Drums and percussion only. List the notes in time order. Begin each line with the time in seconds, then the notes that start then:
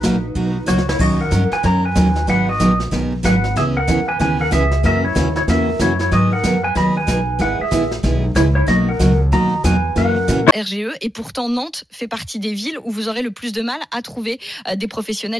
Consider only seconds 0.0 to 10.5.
0.04 snare, hi-hat pedal
0.35 brush sweep, kick
0.68 snare, hi-hat pedal
0.78 snare
0.89 snare
1.00 brush sweep, kick, snare, crash
1.32 kick, snare, hi-hat pedal
1.52 snare
1.64 brush sweep, kick, snare
1.96 kick, snare, hi-hat pedal
2.16 snare
2.28 brush sweep, kick, snare
2.60 kick, snare, hi-hat pedal
2.80 snare
2.92 brush sweep, kick, snare
3.24 kick, snare, hi-hat pedal
3.44 snare
3.56 brush sweep, kick, snare
3.88 kick, snare, hi-hat pedal
4.20 brush sweep, kick, snare
4.52 kick, snare, hi-hat pedal
4.71 snare
4.84 brush sweep, kick, snare
5.16 kick, snare, hi-hat pedal
5.36 snare
5.48 brush sweep, kick, snare
5.80 kick, snare, hi-hat pedal
5.99 snare
6.12 brush sweep, kick, snare
6.43 kick, snare, hi-hat pedal
6.76 brush sweep, kick, snare
7.08 kick, snare, hi-hat pedal
7.40 brush sweep, kick, snare
7.72 kick, snare, hi-hat pedal
7.91 snare
8.04 brush sweep, kick, snare
8.36 kick, snare, hi-hat pedal
8.68 brush sweep, kick, snare
9.00 kick, snare, hi-hat pedal
9.32 brush sweep, kick, snare
9.64 kick, snare, hi-hat pedal
9.96 brush sweep, kick, snare
10.28 kick, snare, hi-hat pedal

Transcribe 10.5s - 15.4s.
RGE et pourtant Nantes fait partie des villes où vous aurez le plus de mal à trouver euh, des professionnels